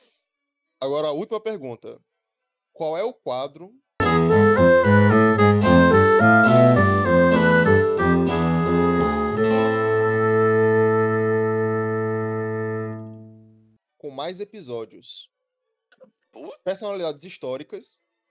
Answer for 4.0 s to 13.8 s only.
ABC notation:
X:1
M:6/8
L:1/8
Q:3/8=60
K:Am
V:1 name="Flute"
^G A c B A G | c A f e d c | B A G ^G3 | A6- |
A6 |]
V:2 name="Oboe"
^G A c B A G | c A f e d c | B A G ^G3 | A6- |
A6 |]
V:3 name="Harpsichord"
[B,E^G]6 | [A,CF]3 [A,B,F]3 | [A,DE]3 [B,DE]3 | [A,,A,CEc]6- |
[A,,A,CEc]6 |]
V:4 name="Harpsichord" clef=bass
E,, ^G,, F,, G,, A,, G,, | F,, G,, A,, B,, G,, F,, | E,, G,, F,, E,, F,, D,, | z6 |
z6 |]
V:5 name="Cello" clef=bass
E,, ^G,, F,, G,, A,, G,, | F,, G,, A,, B,, G,, F,, | E,, G,, F,, E,, F,, D,, | A,,6- |
A,,6 |]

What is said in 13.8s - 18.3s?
com mais episódios? Personalidades históricas,